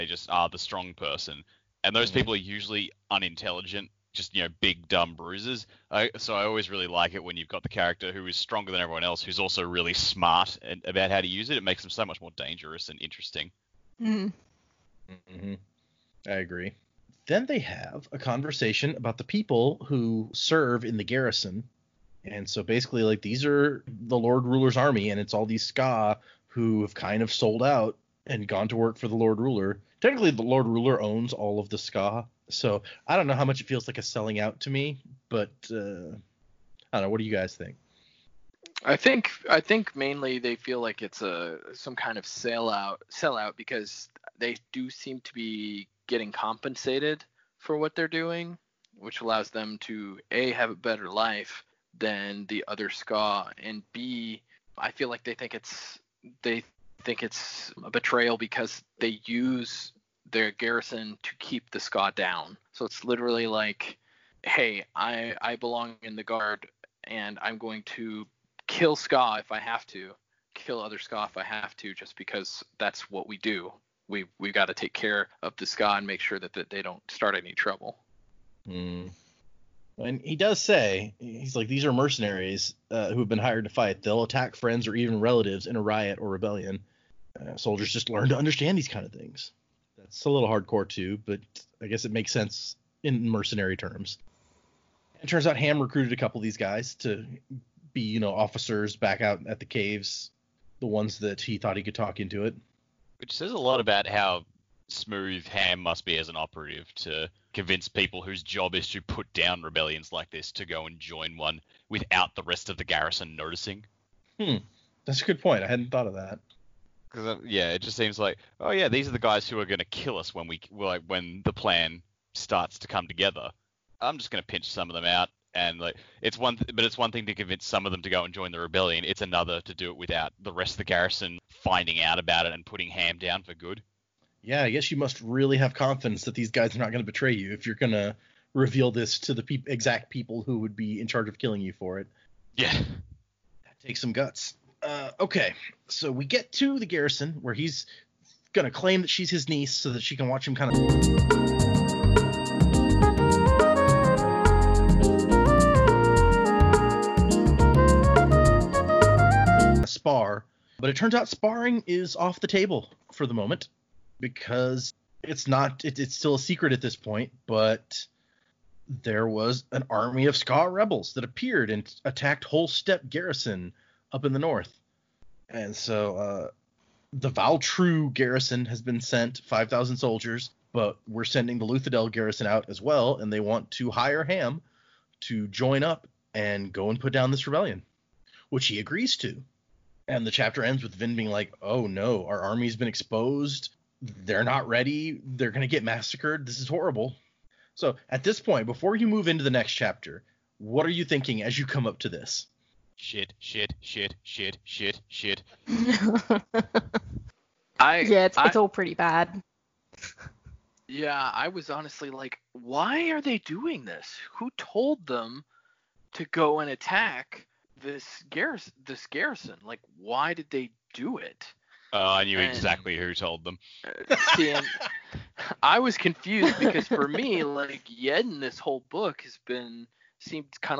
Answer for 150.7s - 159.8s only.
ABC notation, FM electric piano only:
X:1
M:4/4
L:1/16
Q:"Swing 16ths" 1/4=105
K:Fm
V:1 name="FM electric piano"
[B,CEG] [B,CEG]2 z [B,CEG]8- [B,CEG]2 [B,CEG] z | [A,CEG] [A,CEG]2 z [A,CEg]8- [A,CEg]2 [A,CEG] z | [A,C=DF] [A,CDF]2 z [A,CDF]8- [A,CDF]2 [A,B,EF] z | [A,B,EF] [A,B,EF]2 z [A,B,EF]8- [A,B,EF]2 [A,B,EF] z |]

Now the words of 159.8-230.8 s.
of spar. But it turns out sparring is off the table for the moment because it's not, it, it's still a secret at this point, but there was an army of skaa rebels that appeared and attacked Holstep Garrison up in the north. And so uh, the Valtrue garrison has been sent, 5,000 soldiers, but we're sending the Luthadel garrison out as well, and they want to hire Ham to join up and go and put down this rebellion, which he agrees to. And the chapter ends with Vin being like, oh no, our army's been exposed. They're not ready. They're going to get massacred. This is horrible. So at this point, before you move into the next chapter, what are you thinking as you come up to this? Shit, shit, shit, shit, shit, shit. I yeah, it's, I, it's all pretty bad. yeah, I was honestly like, why are they doing this? Who told them to go and attack this garrison? This garrison, like, why did they do it? Oh, I knew And- exactly who told them. Uh, and I was confused because for me, like Yeden, this whole book has been seemed kind